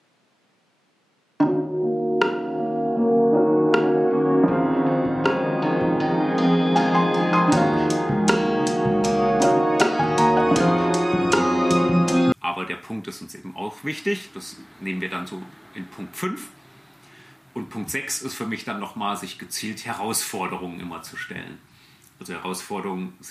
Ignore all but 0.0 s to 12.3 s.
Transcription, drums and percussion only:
2.22 cross-stick medium
3.74 cross-stick loud
4.48 kick loud
5.05 kick medium
5.26 cross-stick loud
5.81 kick medium
7.52 kick loud
7.52 closed hi-hat medium
7.90 closed hi-hat medium
8.09 kick medium
8.28 cross-stick loud
8.28 closed hi-hat medium
8.67 closed hi-hat medium
8.85 kick loud
9.05 closed hi-hat medium
9.42 closed hi-hat medium
9.80 cross-stick loud
9.80 closed hi-hat medium
9.99 kick medium
10.18 closed hi-hat medium
10.56 kick loud
10.56 closed hi-hat medium
10.94 closed hi-hat medium
11.13 kick medium
11.32 cross-stick loud
11.32 closed hi-hat medium
11.71 closed hi-hat medium
11.89 kick medium
12.08 closed hi-hat medium

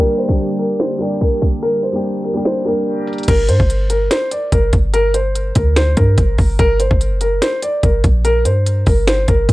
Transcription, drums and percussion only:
0.18 closed hi-hat medium
0.29 kick medium
0.39 closed hi-hat medium
0.59 closed hi-hat medium
0.80 snare loud
0.80 closed hi-hat medium
1.00 closed hi-hat medium
1.21 kick medium
1.21 closed hi-hat medium
1.42 kick loud
1.42 closed hi-hat medium
1.63 closed hi-hat medium
1.83 closed hi-hat medium
2.04 closed hi-hat medium
2.24 closed hi-hat medium
2.45 snare loud
2.45 closed hi-hat medium
2.66 closed hi-hat medium
2.87 closed hi-hat medium
3.07 closed hi-hat medium
3.13 closed hi-hat medium
3.18 closed hi-hat medium
3.23 closed hi-hat medium
3.28 kick loud
3.28 closed hi-hat medium
3.28 crash loud
3.49 closed hi-hat medium
3.60 kick medium
3.70 closed hi-hat medium
3.90 closed hi-hat medium
4.11 snare loud
4.11 closed hi-hat medium
4.31 closed hi-hat medium
4.52 kick medium
4.52 closed hi-hat medium
4.73 kick loud
4.73 closed hi-hat medium
4.94 closed hi-hat medium
5.14 closed hi-hat medium
5.35 closed hi-hat medium
5.55 kick loud
5.55 closed hi-hat medium
5.76 snare loud
5.76 closed hi-hat medium
5.97 kick medium
5.97 closed hi-hat medium
6.18 kick medium
6.18 closed hi-hat medium
6.38 kick loud
6.38 open hi-hat medium
6.59 kick loud
6.59 closed hi-hat medium
6.80 closed hi-hat medium
6.91 kick medium
7.01 closed hi-hat medium
7.21 closed hi-hat medium
7.42 snare loud
7.42 closed hi-hat medium
7.62 closed hi-hat medium
7.83 kick medium
7.83 closed hi-hat medium
8.04 kick loud
8.04 closed hi-hat medium
8.25 closed hi-hat medium
8.45 closed hi-hat medium
8.66 closed hi-hat medium
8.86 kick loud
8.86 open hi-hat medium
9.07 snare loud
9.07 closed hi-hat medium
9.28 kick medium
9.28 closed hi-hat medium
9.49 kick medium
9.49 closed hi-hat medium

